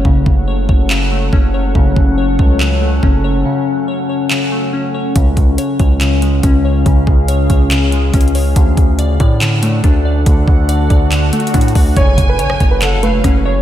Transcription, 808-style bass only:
\new Staff \with { instrumentName = "808-style bass" } { \clef bass \time 4/4 \key fis \minor \tempo 4 = 141 fis,,8 fis,,4 fis,,4. fis,,4 | fis,,8 fis,,4 cis,4. fis,,4 | r1 | cis,8 cis,8 r8 cis,4. cis,4 |
cis,8 cis,4 cis,4. cis,4 | d,8 d,4 a,4. d,4 | d,8 d,4 d,4 r8 a,8 d,8 | fis,,8 fis,,8 r8 fis,,4. fis,,4 | }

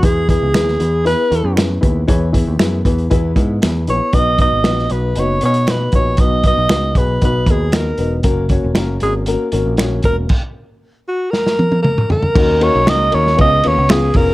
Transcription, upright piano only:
<<
  \new Staff \with { instrumentName = "Upright piano" } { \time 4/4 \key b \major \tempo 4 = 117 <b e' gis' b'>8 <b e' gis' b'>8 <b e' gis' b'>8 <b e' gis' b'>8 <b e' gis' b'>8 <b e' gis' b'>8 <b e' gis' b'>8 <b e' gis' b'>8 | <b e' gis' cis''>8 <b e' gis' b'>8 <b e' gis' b'>8 <b e' gis' b'>8 <b e' gis' b'>8 <b e' gis' b'>8 <b e' gis' b'>8 <b e' gis' b'>8 | <b dis' fis' b'>8 <b dis' fis' b'>8 <b dis' fis' b'>8 <b dis' fis' b'>8 <b dis' fis' b'>8 <b dis' fis' b'>8 <b dis' fis' b'>8 <b dis' fis' b'>8 | <b dis' fis' b'>8 <b dis' fis' b'>8 <b dis' fis' b'>8 <b dis' fis' gis'>8 <b dis' fis' b'>8 <b dis' fis' b'>8 <b dis' fis' b'>8 <b dis' fis' b'>8 |
<ais cis' fis' ais'>8 <ais cis' fis' cis''>8 <ais cis' fis' ais'>8 <ais cis' fis' ais'>8 <ais cis' fis' ais'>8 <ais cis' fis' ais'>8 <ais cis' fis' cis''>8 <ais cis' fis'>8 | r1 | <ais cis' dis' fis' ais'>8 <ais cis' dis' fis' ais'>8 <ais cis' dis' fis' ais'>8 <ais cis' dis' fis' ais'>8 <b cis' eis' gis' b'>8 <b cis' eis' gis' b'>8 <b cis' eis' gis' b'>8 <b cis' eis' gis' ais'>8 | }
  \new Staff \with { instrumentName = "Upright piano" } { \clef bass \time 4/4 \key b \major e4. r2 r8 | e4. r2 r8 | b,4. r2 r8 | b,4. r2 r8 |
r1 | r1 | dis4. r8 cis4. r8 | }
>>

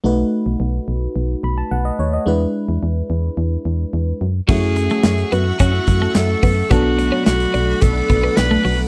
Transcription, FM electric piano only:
\new Staff \with { instrumentName = "FM electric piano" } { \time 4/4 \key b \dorian \tempo 4 = 108 << { r2 r8 b''16 a''16 fis''16 dis''16 cis''16 dis''16~ | dis''16 r2. r8. | r1 | r1 | } \\ { <a dis' fis' b'>1 | <gis d' e' b'>2.~ <gis d' e' b'>8 r8 | <fis a cis' e'>1 | <fis b d' a'>1 | } >> }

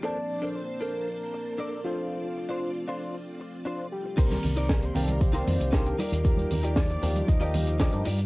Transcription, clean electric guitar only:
\new Staff \with { instrumentName = "Clean electric guitar" } { \time 4/4 \key c \dorian \tempo 4 = 116 <d' a' bes' c''>16 r8 <d' a' bes' c''>16 r8 <d' a' bes' c''>8 r4 <d' a' bes' d''>8 <d' f' c''>8~ | <d' f' c''>16 r8 <d' f' c''>16 r8 <d' f' c''>8 r4 <d' f' c''>8 r8 | <ees' g' bes' c''>8 r16 <ees' g' bes' d''>16 r4 r16 <ees' g' bes' c''>16 r8 <ees' g' bes' c''>16 r16 <ees' f' g' d''>8~ | <ees' f' g' d''>8 r16 <ees' f' g' d''>16 r4 r16 <ees' f' g' d''>16 r8 <ees' f' g' d''>16 r16 <ees' f' g' d''>16 r16 | }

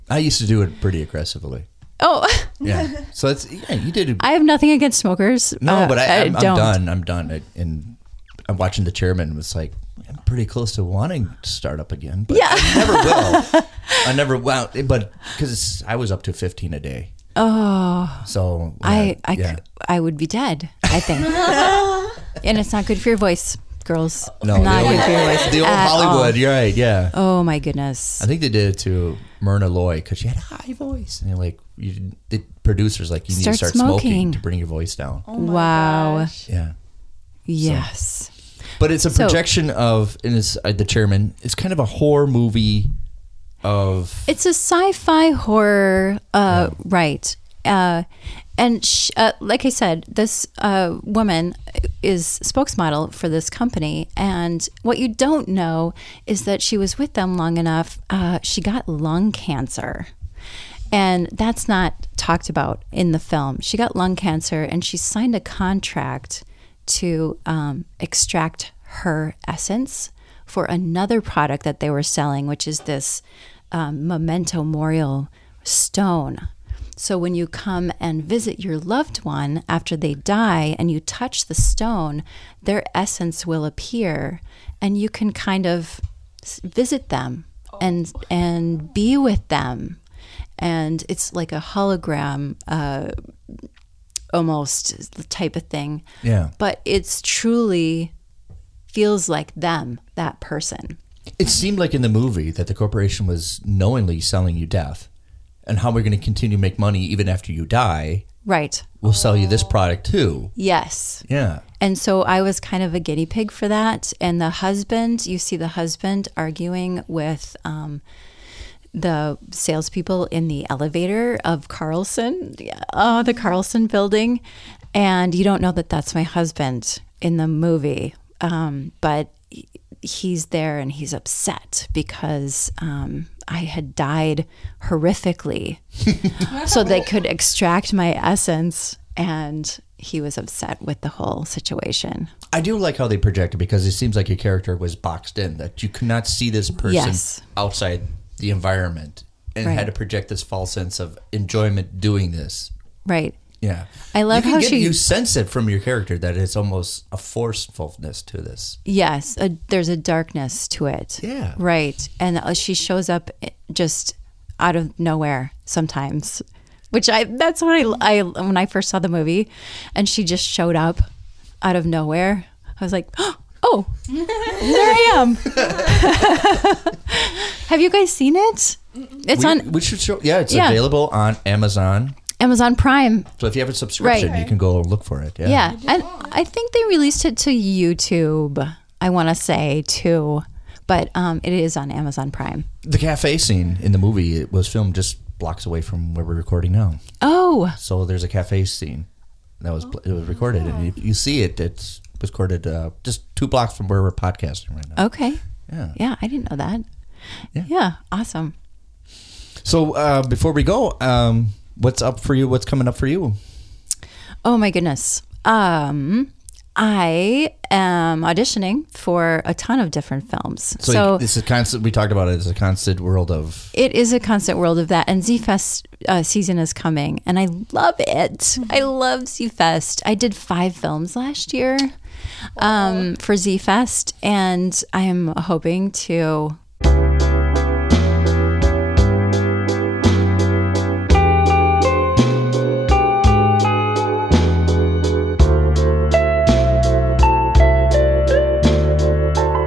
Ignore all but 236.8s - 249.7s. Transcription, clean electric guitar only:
\new Staff \with { instrumentName = "Clean electric guitar" } { \time 12/8 \key a \mixolydian \tempo 4. = 56 g'8 r1 r4. | g'8 g'8 c''4. g'8 g'8 gis'2~ gis'8 | r4 e''4. a''8 e''8 d''8 d''2 | }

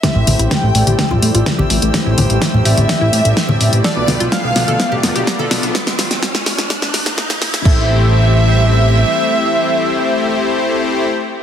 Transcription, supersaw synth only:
\new Staff \with { instrumentName = "Supersaw synth" } { \time 4/4 \key a \minor \tempo 4 = 126 <a c' e' g' c''>4. <a c' e' g' d''>2~ <a c' e' g' d''>8 | <a c' e' g' c''>4. <a c' e' g' d''>2~ <a c' e' g' d''>8 | <a b d' f' b'>4. <a b d' f' d''>2~ <a b d' f' d''>8 | r1 |
<a c' e' g' c''>1~ | <a c' e' g' c''>1 | }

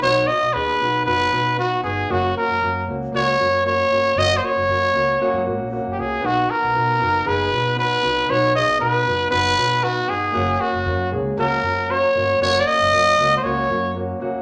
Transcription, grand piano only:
\new Staff \with { instrumentName = "Grand piano" } { \time 4/4 \key b \major \tempo 4 = 116 <b dis' fis'>8 <b fis'>8 <b dis' gis'>8 <b dis' fis'>8 <b dis' fis'>8 <b dis' fis'>8 <b dis' fis'>8 <b dis' fis'>8 | <ais cis' fis'>8 <ais cis' fis'>8 <ais cis' fis'>8 <ais cis' fis'>8 <ais cis' fis'>8 <ais cis' fis'>8 <ais cis' fis'>8 <ais cis' fis'>8 | <ais cis' fis'>8 <ais cis' fis'>8 <ais cis' fis'>8 <ais cis' fis'>8 <ais cis' fis'>8 <ais cis' fis'>8 <ais cis' fis'>8 <ais cis' fis'>8 | <b dis' fis'>8 <b dis' fis'>8 <b dis' fis'>8 <b dis' fis'>8 <b dis' gis'>8 <b fis'>8 <b dis' fis'>8 <b dis' fis'>8 |
<b dis' fis'>8 <b dis' gis'>8 <b dis' fis'>8 <b dis' fis'>8 <b dis' fis'>8 <b dis' fis'>8 <b dis' fis'>8 <b dis' fis'>8 | <ais cis' fis'>8 <ais cis' fis'>8 <ais cis' fis'>8 <ais cis' gis'>8 <ais cis' fis'>8 <ais cis' fis'>8 <ais cis' fis'>8 <ais cis' fis'>8 | <ais cis' fis'>8 <ais cis' fis'>8 <ais cis' fis'>8 <ais cis' fis'>8 <ais cis' fis'>8 <ais cis' fis'>8 <ais cis' fis'>8 <ais cis' fis'>8 | }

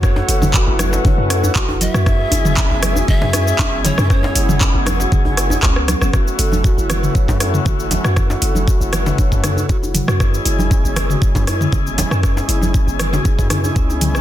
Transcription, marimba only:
\new Staff \with { instrumentName = "Marimba" } { \time 4/4 \key fis \minor \tempo 4 = 118 r8 a'16 r16 fis'16 e'16 r16 b'16 cis''16 r16 a'16 r16 fis'16 e'16 r8 | cis'16 r16 e'16 r8 b16 r16 fis'16 gis'16 r16 e'16 r16 cis'16 b16 r16 cis'16 | cis'16 r16 e'16 r16 cis'16 b16 r16 fis'16 gis'16 r16 e'16 r16 cis'16 b16 r16 cis'16 | fis'16 r16 a'16 r16 fis'16 e'16 r16 b'16 cis''16 r16 a'16 r16 fis'16 e'16 r16 fis'16 |
fis'16 r16 a'16 r16 fis'16 e'16 r16 b'16 cis''16 r16 a'16 r16 fis'16 e'16 r16 fis'16 | cis'16 r16 e'16 r16 cis'16 b16 r16 fis'16 gis'16 r16 e'16 r16 cis'16 b16 r16 cis'16 | cis'16 r16 e'16 r16 cis'16 b16 r16 fis'16 gis'16 r16 e'16 r16 cis'16 b16 r16 cis'16 | }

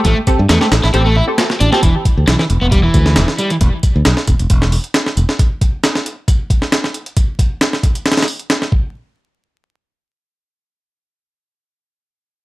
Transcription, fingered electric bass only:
\new Staff \with { instrumentName = "Fingered electric bass" } { \clef bass \time 4/4 \key a \dorian \tempo 4 = 135 a,,16 r8 g,16 e,16 r16 a,,16 a,,16 a,,8 r4 a,,16 r16 | e,,16 r8 d,16 b,,16 r16 e,,16 e,,8 r16 d,8 e,,16 r8. | e,,16 r8 d,16 b,,16 r16 e,,16 e,,16 e,,8 r4 e,,16 r16 | r1 |
r1 | r1 | r1 | }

